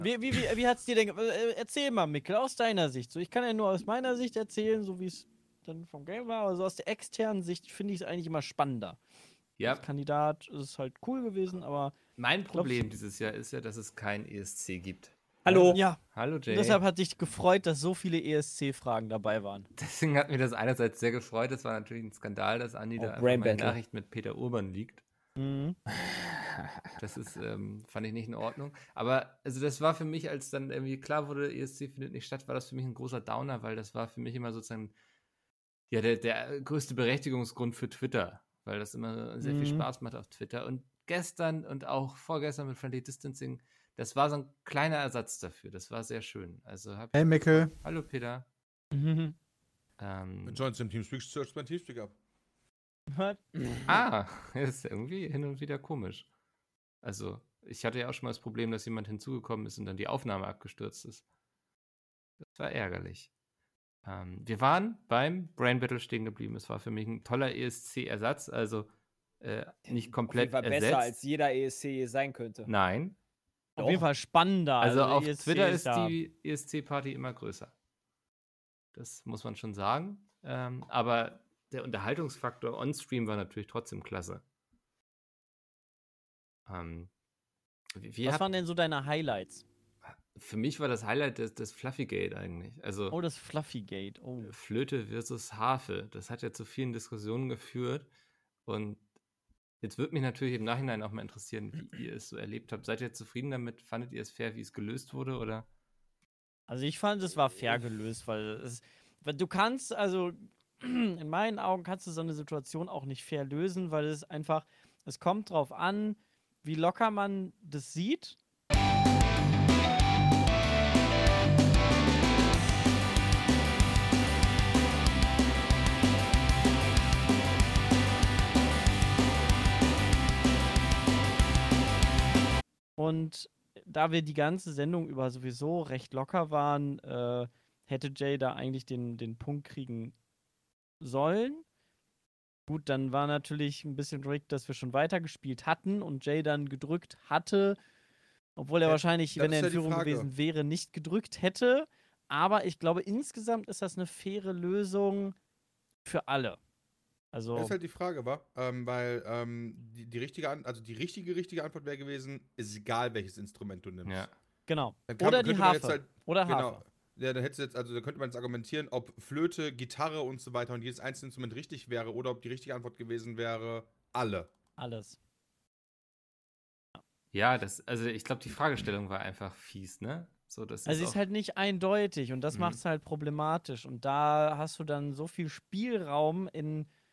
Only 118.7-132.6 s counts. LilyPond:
<<
  \new Staff \with { instrumentName = "Overdriven electric guitar" } { \time 4/4 \key g \major \tempo 4 = 190 g''2. r8 fis''8 | g''4. e''2 d''8~ | d''2~ d''8 r4. | r1 |
r1 | r1 | r1 | r1 |
r1 | r1 | r1 | }
  \new Staff \with { instrumentName = "Distorted electric guitar" } { \time 4/4 \key g \major <g, d g>8 <g, d>8 <g, d>8 <a, e a>8 <g, d>8 <g, d>8 <e b e'>8 r8 | <g, d g>8 <g, d>8 <g, d>8 <a, e a>8 <d a d'>4 <a, e a>4 | <g, d g>8 <g, d>8 <g, d>8 <a, e a>8 <d a d'>4 <a, e a>4 | <g, d g b d' g'>8 <g, d g b d' g'>8 <g, d g b d' g'>8 <g, d g b d' g'>8 <g, d g b d' g'>8 <g, d g b d' g'>8 <g, d g b d' g'>8 <g, d g b d' g'>8 |
<g, d g b d' g'>8 <g, d g b d' g'>8 <g, d g b d' g'>8 <g, d g b d' g'>8 <g, d g b d' g'>8 <g, d g b d' g'>8 <g, d g b d' g'>8 <g, d g b d' g'>8 | <c g c' e' g'>8 <c g c' e' g'>8 <c g c' e' g'>8 <c g c' e' g'>8 <c g c' e' g'>8 <c g c' e' g'>8 <c g c' e' g'>8 <c g c' e' g'>8 | <c g c' e' g'>8 <c g c' e' g'>8 <c g c' e' g'>8 <c g c' e' g'>8 <c g c' e' g'>8 <c g c' e' g'>8 <c g c' e' g'>8 <c g c' e' g'>8 | <g, d g b d' g'>8 <g, d g b d' g'>8 <g, d g b d' g'>8 <g, d g b d' g'>8 <g, d g b d' g'>8 <g, d g b d' g'>8 <g, d g b d' g'>8 <g, d g b d' g'>8 |
<g, d g b d' g'>8 <g, d g b d' g'>8 <g, d g b d' g'>8 <g, d g b d' g'>8 <g, d g b d' g'>8 <g, d g b d' g'>8 <g, d g b d' g'>8 <g, d g b d' g'>8 | <c g c' e' g'>8 <c g c' e' g'>8 <c g c' e' g'>8 <c g c' e' g'>8 <c g c' e' g'>8 <c g c' e' g'>8 <c g c' e' g'>8 <c g c' e' g'>8 | <c g c' e' g'>8 <c g c' e' g'>8 <c g c' e' g'>8 <c g c' e' g'>8 <c g c' e' g'>8 <c g c' e' g'>8 <c g c' e' g'>8 <c g c' e' g'>8 | }
  \new Staff \with { instrumentName = "Distorted electric guitar" } { \clef bass \time 4/4 \key g \major <g, d g>8 <g, d>8 <g, d>8 <a, e a>8 <g, d>8 <g, d>8 <e b e'>8 r8 | <g, d g>8 <g, d>8 <g, d>8 <a, e a>8 <d a d'>4 <a, e a>4 | <g, d g>8 <g, d>8 <g, d>8 <a, e a>8 <d a d'>4 <a, e a>4 | r1 |
r1 | r1 | r1 | r1 |
r1 | r1 | r1 | }
  \new Staff \with { instrumentName = "Picked electric bass" } { \clef bass \time 4/4 \key g \major g,,8 g,,8 g,,8 a,,8 g,,8 g,,8 e,8 r8 | g,,8 g,,8 g,,8 a,,8 d,4 a,,4 | g,,8 g,,8 g,,8 a,,8 d,4 a,,4 | g,,8 g,,8 g,,4 g,,4 d,4 |
g,,8 g,,8 g,,8 d,8 g,,8 g,,8 d,8 d,8 | c,8 c,8 c,4 c,4 g,,4 | c,8 c,8 c,8 g,,8 c,8 c,8 g,8 fis,,8 | g,,8 g,,8 g,,4 g,,4 d,4 |
g,,8 g,,8 g,,8 d,8 g,,8 g,,8 d,8 g,,8 | c,8 c,8 c,4 c,4 g,,4 | c,8 c,8 c,8 g,,8 c,8 c,8 g,8 c,8 | }
  \new DrumStaff \with { instrumentName = "Drums" } \drummode { \time 4/4 <cymc bd>4 <cymc sn>8 bd8 cymc4 <cymc sn>4 | <cymc bd>4 <cymc sn>8 bd8 cymc4 <cymc sn>4 | <cymc bd>4 <cymc sn>8 bd8 sn8 sn8 sn8 sn8 | <cymc bd>8 <hho bd>8 <hho sn>8 hho8 <hho bd>8 <hho bd>8 <hho sn>8 hho8 |
<hho bd>8 <hho bd>8 <hho sn>8 hho8 <hho bd>8 <hho bd>8 <hho sn>8 hho8 | <hho bd>8 <hho bd>8 <hho sn>8 hho8 <hho bd>8 <hho bd>8 <hho sn>8 hho8 | <hho bd>8 <hho bd>8 <hho sn>8 hho8 <hho bd>8 <hho bd>8 <hho sn>8 hho8 | <hho bd>8 <hho bd>8 <hho sn>8 hho8 <hho bd>8 <hho bd>8 <hho sn>8 hho8 |
<hho bd>8 <hho bd>8 <hho sn>8 hho8 <hho bd>8 <hho bd>8 <hho sn>8 hho8 | <hho bd>8 <hho bd>8 <hho sn>8 hho8 <hho bd>8 <hho bd>8 <hho sn>8 hho8 | <hho bd>8 <hho bd>8 <hho sn>8 hho8 <hho bd>8 <hho bd>8 <hho sn>8 hho8 | }
>>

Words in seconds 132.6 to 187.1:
Und da wir die ganze Sendung über sowieso recht locker waren, äh, hätte Jay da eigentlich den, den Punkt kriegen sollen. Gut, dann war natürlich ein bisschen Rick, dass wir schon weitergespielt hatten und Jay dann gedrückt hatte, obwohl er Ja, wahrscheinlich, wenn er ja in die Führung Frage. gewesen wäre, nicht gedrückt hätte. Aber ich glaube, insgesamt ist das eine faire Lösung für alle. Also, Das ist halt die Frage, wa? Ähm, weil ähm, die, die richtige, An also die richtige, richtige Antwort wäre gewesen, ist egal, welches Instrument du nimmst. Ja. genau. Kann- Oder die Harfe. halt- Oder Genau. Ja, dann hättest du jetzt, also da könnte man jetzt argumentieren, ob Flöte, Gitarre und so weiter und jedes einzelne Instrument richtig wäre oder ob die richtige Antwort gewesen wäre, alle. Alles. Ja, das, also ich glaube, die Fragestellung war einfach fies, ne? So, das Also ist ist halt nicht eindeutig und das Mhm. macht es halt problematisch. Und da hast du dann so viel Spielraum in